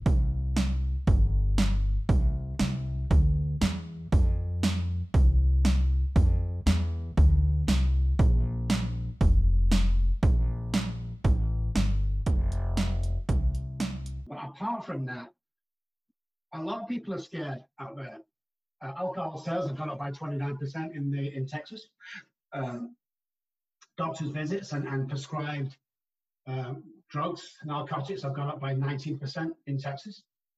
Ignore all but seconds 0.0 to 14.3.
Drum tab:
HH |o-o-o-o-|o-o-o-o-|o-o-o-o-|o-o-o-o-|
SD |--o---o-|--o---o-|--o---o-|--o---o-|
BD |o---o---|o---o---|o---o---|o---o---|

HH |o-o-o-o-|o-o-o-o-|xxxxxxxx|
SD |--o---o-|--o---o-|--o---o-|
BD |o---o---|o---o---|o---o---|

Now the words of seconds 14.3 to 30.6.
But apart from that, a lot of people are scared out there. Uh, alcohol sales have gone up by 29% in the in Texas. Um, doctors' visits and, and prescribed um, drugs, narcotics have gone up by 19% in Texas.